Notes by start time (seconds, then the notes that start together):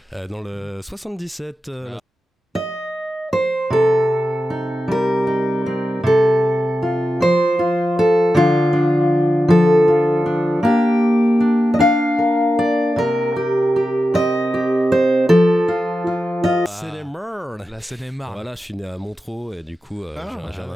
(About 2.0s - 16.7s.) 2.55 D#5
3.33 C5
3.70 C3 A4
4.50 D#4
4.88 G3 A#4
5.27 D#4
5.66 C4
6.04 C3 A4
6.83 F4
7.20 F3 C5
7.59 F4
7.99 A4
8.34 D3 F3 D4 F4
8.73 D4
9.48 F3 A4
9.88 F4
10.26 D4
10.63 A#3 D4 G4
11.40 D4
11.74 D#5
11.79 D4 F5
12.19 A#4
12.59 D5
12.96 C3 A#4
13.36 G4
13.76 G4
14.14 C4 D#5
14.54 G4
14.92 C5
15.29 F3 A4
15.68 F4
16.07 F4
16.44 F4 D#5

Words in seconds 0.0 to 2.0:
Euh, dans le 77 euh, la Ah.